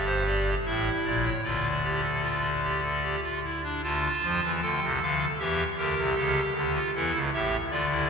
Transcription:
Already playing: G1 G2 G4
0.07 C5
0.26 D5
0.65 A1 A2 E4 E5
1.05 A#1 A#2 D5
1.24 C#5
1.44 D2 D3 F4 D5
1.83 G4
2.03 A4
2.22 F4
2.63 G4
2.83 A4
3.03 G4
3.23 F4
3.44 E4
3.63 D4
3.83 D2 D3 F4 A5
4.23 F2 F3
4.43 E2 E3
4.62 D2 D3 A4 G5
4.82 C2 C3
5.01 D2 D3 F5
5.39 E2 E3 G4 E5
5.77 D2 D3 G4 A#4
5.97 C2 C3
6.16 C#2 C#3 A4
6.55 D2 D3 G4
6.74 F4
6.95 E2 E3 E4 A4
7.13 C#2 C#3
7.33 A1 A2 G4 E5
7.71 D2 D3 F4 D5
7.90 E4

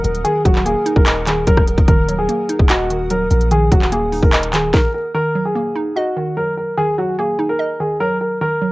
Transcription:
Already playing: D#3 F#3 D#4 A#4 D#5 F#5 D#6
0.04 D#1 A#4, closed hi-hat, open hi-hat
0.15 closed hi-hat
0.24 D#3 G#4, closed hi-hat
0.45 D#1 F#3 F#4, kick, closed hi-hat
0.55 clap
0.65 A#3 G#4, closed hi-hat
0.86 D#4, closed hi-hat
0.96 D#1 A#4, kick
1.06 D#5, clap, closed hi-hat
1.27 D#3 G#4, clap, closed hi-hat
1.47 D#1 F#3 A#4, kick, closed hi-hat
1.57 D#1, kick, cross-stick
1.68 closed hi-hat
1.78 D#1, kick, closed hi-hat
1.88 D#1 D#3 A#4 F#5 D#6, kick, closed hi-hat
2.08 F#3, closed hi-hat
2.19 G#4
2.29 A#3, closed hi-hat
2.49 D#4, closed hi-hat
2.59 D#1, kick
2.69 F#4 D#5, clap, closed hi-hat
2.90 D#3, closed hi-hat
3.10 F#3 A#4, closed hi-hat
3.30 A#1 A#4, closed hi-hat, open hi-hat
3.41 closed hi-hat
3.51 D#3 G#4, closed hi-hat
3.71 D#1 F#3 F#4, kick, closed hi-hat
3.82 clap
3.92 A#3 G#4, closed hi-hat
4.12 D#4, open hi-hat
4.23 D#1 A#4, kick
4.33 D#5, clap, closed hi-hat
4.43 closed hi-hat
4.53 D#3 G#4, clap, closed hi-hat
4.74 A#4, kick, snare
4.94 A#4
5.14 D#3 A#4
5.35 F#3
5.45 G#4
5.55 A#3
5.76 D#4
5.96 F#4 D#5
6.17 D#3
6.37 F#3 A#4
6.57 A#4
6.77 D#3 G#4
6.98 F#3 F#4
7.19 A#3 G#4
7.39 D#4
7.49 A#4
7.59 D#5
7.80 D#3 G#4
8.00 F#3 A#4
8.21 A#4
8.41 D#3 A#4
8.62 F#3

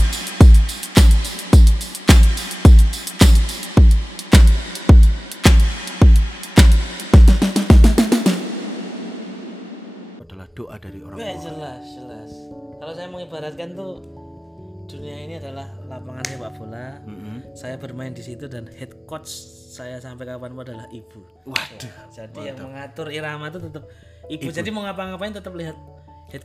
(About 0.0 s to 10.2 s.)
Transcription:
0.13 open hi-hat, tambourine, shaker
0.27 closed hi-hat, shaker
0.41 kick, tambourine, shaker
0.54 closed hi-hat, shaker
0.69 open hi-hat, tambourine, shaker
0.83 closed hi-hat, shaker
0.96 kick, snare, clap, tambourine, shaker
1.11 closed hi-hat, shaker
1.25 open hi-hat, tambourine, shaker
1.39 closed hi-hat, shaker
1.53 kick, tambourine, shaker
1.67 closed hi-hat, shaker
1.81 open hi-hat, tambourine, shaker
1.95 closed hi-hat, shaker
2.09 kick, snare, clap, tambourine, shaker
2.23 closed hi-hat, shaker
2.37 open hi-hat, tambourine, shaker
2.51 closed hi-hat, shaker
2.65 kick, tambourine, shaker
2.79 closed hi-hat, shaker
2.93 open hi-hat, tambourine, shaker
3.07 closed hi-hat, shaker
3.21 kick, snare, clap, tambourine, shaker
3.35 closed hi-hat, shaker
3.49 open hi-hat, tambourine, shaker
3.63 closed hi-hat, shaker
3.77 kick
3.91 closed hi-hat
4.19 closed hi-hat
4.33 kick, snare, clap
4.47 closed hi-hat
4.75 closed hi-hat
4.89 kick
5.03 closed hi-hat
5.32 closed hi-hat
5.45 kick, snare, clap
5.60 closed hi-hat
5.87 closed hi-hat
6.02 kick
6.16 closed hi-hat
6.43 closed hi-hat
6.58 kick, snare, clap
6.72 closed hi-hat
7.00 closed hi-hat
7.14 kick, snare
7.28 snare, closed hi-hat
7.42 snare
7.56 snare, closed hi-hat
7.70 kick, snare
7.84 snare, closed hi-hat
7.98 snare
8.12 snare, closed hi-hat
8.26 snare, open hi-hat

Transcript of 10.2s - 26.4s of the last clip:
adalah doa dari orang Ya, jelas jelas. Kalau saya mengibaratkan tuh dunia ini adalah lapangan sepak bola. Saya bermain di situ dan head coach saya sampai kapan pun adalah ibu. Waduh. Jadi yang mengatur irama itu tetap ibu, jadi mau ngapa-ngapain tetap lihat head